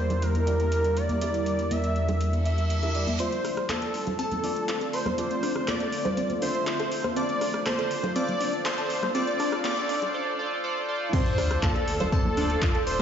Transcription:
Already playing: E2 D3 G3 A#3 E4 G4 A#4 C5 D5
0.10 closed hi-hat, high bongo, low conga
0.22 A#4, closed hi-hat
0.35 closed hi-hat, high conga, low conga
0.47 E4 G4 A#4 D5, closed hi-hat
0.60 closed hi-hat
0.72 closed hi-hat
0.84 closed hi-hat
0.97 D5, closed hi-hat
1.09 closed hi-hat, high conga
1.21 E4 G4 A#4 D5, closed hi-hat, high bongo
1.34 closed hi-hat
1.46 closed hi-hat
1.59 closed hi-hat
1.71 E5, closed hi-hat, high conga
1.84 closed hi-hat
1.96 closed hi-hat
2.08 closed hi-hat, high bongo, low conga
2.21 closed hi-hat, reverse cymbal
2.33 closed hi-hat, high conga
2.46 E5, closed hi-hat
2.58 closed hi-hat
2.70 closed hi-hat
2.83 E4 G4 A#4 E5, closed hi-hat, high bongo
2.95 E4 G4 A#4 D5, closed hi-hat
3.07 closed hi-hat, high conga, low conga
3.20 D3 A3 C4 F4 A4 C5 D5 C6, closed hi-hat, riser
3.32 closed hi-hat
3.45 D4, cross-stick, open hi-hat
3.57 cross-stick, closed hi-hat
3.69 A4 A5, clap, closed hi-hat, high conga
3.82 A4, closed hi-hat
3.94 open hi-hat
4.07 C5, closed hi-hat, high bongo, low conga
4.19 C4 A4 A5, closed hi-hat
4.32 closed hi-hat, high conga, low conga
4.44 D4 F4 A4 C5 D5, open hi-hat
4.56 closed hi-hat
4.68 F4, clap, closed hi-hat
4.81 A4, closed hi-hat
4.93 C5 C6, open hi-hat
5.06 C5, cross-stick, closed hi-hat, high conga, low conga
5.18 C4 F4 A4 C5 D5, closed hi-hat, high bongo
5.31 closed hi-hat
5.43 D4, cross-stick, open hi-hat
5.56 cross-stick
5.68 A4 D5 D6, clap, closed hi-hat, high conga
5.80 A4, closed hi-hat
5.92 open hi-hat
6.05 C5, closed hi-hat, high bongo, low conga
6.17 C4, closed hi-hat
6.30 closed hi-hat, high conga
6.42 D4 F4 A4 C5 E5 C6, open hi-hat
6.55 closed hi-hat
6.67 F4, clap, closed hi-hat
6.79 A4, closed hi-hat, high bongo
6.92 open hi-hat
7.04 C5, cross-stick, closed hi-hat, high conga
7.16 C4 D4 F4 A4 C5 D5 D6, closed hi-hat
7.29 closed hi-hat
7.41 D4, cross-stick, open hi-hat
7.54 cross-stick, closed hi-hat
7.66 A4 C5 C6, clap, closed hi-hat, high conga
7.79 A4, closed hi-hat
7.91 open hi-hat
8.03 C5, closed hi-hat, high bongo, low conga
8.16 C4 F4 A4 C5 D5 D6, closed hi-hat
8.28 closed hi-hat, high conga, low conga
8.40 D4, open hi-hat
8.53 closed hi-hat
8.65 A4 C5 C6, clap, closed hi-hat
8.78 A4, closed hi-hat
8.90 open hi-hat
9.03 C5, cross-stick, closed hi-hat, high conga, low conga
9.15 C4 F4 A4 C5 D5 D6, closed hi-hat, high bongo
9.28 closed hi-hat
9.40 D4, cross-stick, open hi-hat
9.52 cross-stick, closed hi-hat
9.64 C4 F4 A4 C5 D5 D6, clap, closed hi-hat, high conga
9.77 closed hi-hat
9.89 D4, open hi-hat
10.02 closed hi-hat, high bongo, low conga
10.14 F4 A4 C5 D5
10.39 F4 A4 C5 D5
10.64 F4 A4 C5 D5
10.88 F4 A4 C5 D5
11.13 D3 A3 C4 F4 A4 C5 C6, kick, closed hi-hat, crash, sub drop
11.26 closed hi-hat
11.38 D2 D4, cross-stick, open hi-hat
11.51 cross-stick, closed hi-hat
11.63 F4 A4 A5, kick, clap, closed hi-hat, high conga
11.75 A4, closed hi-hat
11.88 D2, open hi-hat
12.00 C5, closed hi-hat, high bongo, low conga
12.12 C4 A4 A5, kick, closed hi-hat
12.25 high conga, low conga
12.37 D2 D4 F4 A4 C5 D5, open hi-hat
12.50 closed hi-hat
12.62 F4, kick, clap, closed hi-hat
12.75 A4, closed hi-hat
12.87 D1 C5 C6, open hi-hat

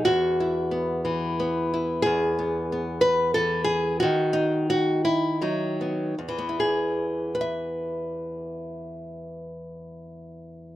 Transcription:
0.05 E2 F#4
0.40 E4
0.71 B3
1.05 E3
1.40 B3
1.74 E4
2.02 E2 G#4
2.39 B3
2.72 B3
3.01 B4
3.34 E3 A4
3.64 G#4
4.00 D#3 F#4
4.33 D#4
4.70 F#4
5.05 E4
5.42 F#3 D#4
5.81 B3
6.18 E2
6.28 E3
6.38 B3
6.49 E4
6.60 G#4
7.35 B4
7.41 E5

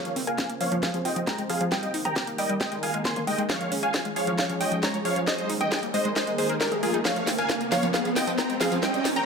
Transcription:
Already playing: C#3 A#3 C4 F4 C5 C#5 F5, riser
0.05 F3, closed hi-hat
0.16 C4, open hi-hat
0.27 A#4 F5 G#5, closed hi-hat
0.38 C#4, kick, snare, closed hi-hat
0.50 A#3, closed hi-hat
0.61 F3 C#5 F5, open hi-hat
0.72 F3, closed hi-hat
0.83 F3 G#3 G#4 F5, kick, snare, closed hi-hat
0.94 F3, closed hi-hat
1.05 F4 D#5 G5, open hi-hat
1.16 F3, closed hi-hat
1.27 G#3 G5 A#5, kick, snare, closed hi-hat
1.38 G#3, closed hi-hat
1.50 F3 G#4 F5, open hi-hat
1.61 F3, closed hi-hat
1.72 D#3 G3 A#3 G4 A#4 D#5 G5, kick, snare, closed hi-hat
1.83 G3, closed hi-hat
1.94 D#4, open hi-hat
2.05 D#5 G5 A#5, closed hi-hat, mid tom
2.16 G4, kick, snare, closed hi-hat
2.27 A#3, closed hi-hat
2.38 G3 D#5 G5, open hi-hat
2.50 G3, closed hi-hat
2.61 G#3 A#3 G#4 D#5 G5, kick, snare, closed hi-hat
2.72 G#3, closed hi-hat
2.83 G#4 F5 G#5, open hi-hat
2.94 G#3, closed hi-hat
3.05 A#3 G#5 C6, kick, snare, closed hi-hat
3.16 A#3, closed hi-hat, mid tom
3.27 G#3 D#5 G5, open hi-hat
3.38 G#3, closed hi-hat
3.49 F3 C#4 C#5 F5, kick, snare, closed hi-hat
3.61 F3, closed hi-hat
3.72 C#4, open hi-hat
3.83 C#5 F5 G#5, closed hi-hat
3.94 F4, kick, snare, closed hi-hat
4.05 G#3, closed hi-hat
4.16 F3 C#5 F5, open hi-hat
4.27 F3, closed hi-hat
4.38 F3 C#5 F5, kick, snare, closed hi-hat
4.50 F3, closed hi-hat
4.61 F4 D#5 G5, open hi-hat
4.72 F3, closed hi-hat
4.83 G#3 C#5 A#5, kick, snare, closed hi-hat
4.94 G#3, closed hi-hat
5.05 F3 C#5 F5, open hi-hat
5.16 F3, closed hi-hat
5.27 D#3 G#3 A#3 A#4 C5 D#5, kick, snare, closed hi-hat
5.38 G#3, closed hi-hat
5.50 D#4, open hi-hat
5.61 D#5 G5, closed hi-hat, mid tom
5.72 G#4, kick, snare, closed hi-hat
5.83 A#3, closed hi-hat
5.94 G#3 C5 D#5, open hi-hat
6.05 G#3, closed hi-hat
6.16 G#3 C5 D#5, kick, snare, closed hi-hat
6.27 G#3, closed hi-hat
6.38 G#3 G#4 C5, open hi-hat
6.49 A#4, closed hi-hat
6.61 D#4 G4 A#4, kick, snare, closed hi-hat
6.72 G#4, closed hi-hat, mid tom
6.83 F4 G#4 A#4, open hi-hat
6.94 D#4, closed hi-hat
7.05 C#3 F3 C4 F4 A#4 C#5 F5, kick, snare, closed hi-hat, tambourine
7.16 F3, closed hi-hat, tambourine
7.27 C4, snare, open hi-hat, tambourine
7.38 A#4 F5 G#5, closed hi-hat, tambourine
7.50 C#4, kick, snare, closed hi-hat, tambourine
7.61 A#3, closed hi-hat, tambourine
7.72 F3 C#5 F5, snare, open hi-hat, tambourine
7.83 F3, closed hi-hat, tambourine
7.94 F3 G#3 G#4 C5 F5, kick, snare, closed hi-hat, tambourine
8.05 F3, closed hi-hat, tambourine
8.16 F4 D#5 G5, snare, open hi-hat, tambourine
8.27 F3, closed hi-hat, tambourine
8.38 G#3 G5 A#5, kick, snare, closed hi-hat, tambourine
8.50 G#3, closed hi-hat, tambourine
8.61 F3 G#4 F5, snare, open hi-hat, tambourine
8.72 F3, closed hi-hat, tambourine
8.83 D#3 G3 A#3 G4 A#4 D#5 G5, kick, snare, closed hi-hat, tambourine
8.94 G3, closed hi-hat, tambourine
9.05 D#4, snare, open hi-hat, tambourine
9.16 D#5 G5 A#5, closed hi-hat, mid tom, tambourine

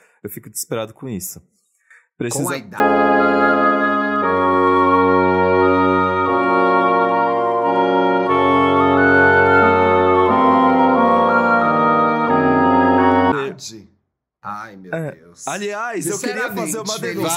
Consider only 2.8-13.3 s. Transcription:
Already playing: F2 G#3 C#4 G#4 G#5
3.18 F6
3.53 D#6
4.22 F#2 F#3 C#4 A#4 C#6
5.61 D#6
6.26 A#2 F#3 C#4 A#4 C#6
7.11 A#5
7.28 C6
7.62 F#3 C#4 A#4 A#5
8.27 F#2 C#3 C#4 A4 C#6
8.80 D#6
8.96 A4 F#6
9.47 F6
9.62 F#3 A3 D#6
10.15 C#6
10.26 G2 F3 C6
10.30 C4 A#4
10.79 A#5
10.95 A#3 A#4 C#6
11.29 F6
11.61 D#3 A#4 D#6
12.27 F#2 D#3 C4 G#4 A#5
12.62 F3
12.98 F#3 F#4

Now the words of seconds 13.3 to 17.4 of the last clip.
ter. Ai, meu É. Deus. Aliás, eu queria fazer uma denúncia.